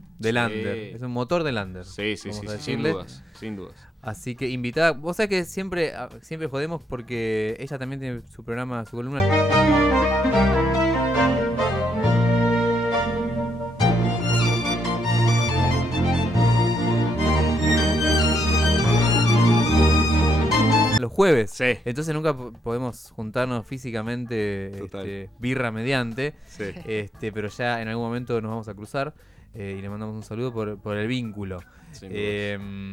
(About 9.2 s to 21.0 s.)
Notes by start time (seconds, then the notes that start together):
Already playing: A#4 D5
9.29 D#4 A#4 D#5 G5
9.50 C2 D#4 A#4 D#5 G5
9.71 D4 A#4 D5 G5
9.91 C4 A#4 C5 G5
10.02 D#4 D#5
10.11 A#4 G5
10.23 C4 C5
10.32 C2 G3 G4 A#4 E5 G5
10.53 E3 E4 A#4 E5
10.74 E4 A#4 E5
10.94 C4 A#4 C5 E5
11.14 F1 C4 A#4 C5 D5 F5
11.36 A#3 A#4 D5
11.57 F1 A3 A4 C5 D#5 F5
11.68 G3 G4
11.79 C5 D#5
11.91 A3 A4
12.01 A#1 A#2 A#3 A#4 D5 F5
12.26 A#4 D5
12.48 A#4 D5
12.71 A#4 D5
12.91 F1 A#4 D5 F5
13.14 A#4 D5
13.36 A#4 D5
13.60 A#4 D5
13.80 A#1 A#2 F3 D4 A#4 F5 G5
13.91 A#3 F4 D5
14.02 F3 D4 A#4 F5
14.12 A#3 F4 D5
14.22 A#1 A#2 F3 D4 A#4 F5 F6
14.33 A#3 F4 D5
14.43 F3 D4 A#4 F5 D6
14.53 A#3 F4 D5
14.63 A#1 A#2 F3 D4 A#4 F5 D6
14.74 A#3 F4 D5
14.84 F3 D4 A#4 F5 C6
14.96 A#3 F4 D5
15.07 A#1 A#2 F3 D4 A#4 F5 A#5
15.16 A#3 F4 D5
15.27 F3 D4 A#4 F5 D6
15.39 A#3 F4 D5
15.49 F1 F2 A3 D#4 A4 F5 A5
15.61 C4 F4 D#5
15.71 A3 D#4 A4 F5 C6
15.82 C4 F4 D#5
15.92 F1 F2 A3 D#4 A4 F5 A5
16.01 C4 F4 D#5 G5
16.13 A3 D#4 A4 F5 A5
16.23 C4 F4 D#5
16.33 A#1 A#2 F3 D4 A#4 F5 A#5
16.44 A#3 F4 D5
16.56 F3 D4 A#4 F5
16.66 A#3 F4 D5
16.76 A#1 A#2 F3 D4 A#4 F5
16.86 A#3 F4 D5
16.96 F3 D4 A#4 F5
17.07 A#3 F4 D5
17.16 D#2 D#3 G3 D#4 A#4 D#5 C6
17.27 A#3 G4 G5
17.38 G3 D#4 A#4 D#5 A#5
17.49 A#3 G4 G5
17.58 D#2 D#3 G3 D#4 A#4 D#5 A#6
17.70 A#3 G4 G5
17.79 G3 D#4 A#4 D#5 G6
17.90 A#3 G4 G5
18.00 D#2 D#3 G3 D#4 A#4 D#5 G6
18.12 A#3 G4 G5
18.21 G3 D#4 A#4 D#5 F6
18.32 A#3 G4 G5
18.42 D#2 D#3 G3 D#4 A#4 D#5 D#6
18.54 A#3 G4 G5
18.61 G3 D#4 A#4 D#5 G6
18.75 A#3 G4 G5
18.82 A#1 A#2 G#3 F4 G#4 G#5 D6
18.96 A#3 D4 A#4 A#5
19.05 G#3 F4 G#4 G#5 F6
19.17 A#3 D4 A#4 A#5
19.26 A#1 A#2 G#3 F4 G#4 G#5 D6
19.37 A#3 D4 A#4 A#5 C6
19.47 G#3 F4 G#4 G#5 D6
19.58 A#3 D4 A#4 A#5
19.67 D#2 G3 D#4 D#6
19.71 G4 G5
19.79 A#3 G4 A#4 A#5
19.90 G3 D#4 G4 G5
20.00 A#3 G4 A#4 A#5
20.09 D#2 G3 D#4 G4 G5
20.20 A#3 G4 A#4 A#5
20.30 G3 D#4 G4 G5
20.41 A#3 G4 A#4 A#5
20.50 A1 A2 A3 D#4 C5 A5 C6
20.61 C4 A4 C6
20.71 A3 D#4 C5 A5
20.81 C4 A4 C6
20.91 A1 A2 A3 D#4 C5 A5 A6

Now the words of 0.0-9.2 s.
del Sí. under. Es un motor del under. Sí, sí, sí, sin dudas. Sin dudas. Así que invitada. Vos sabés que siempre, ah, siempre jodemos porque ella también tiene su programa, su columna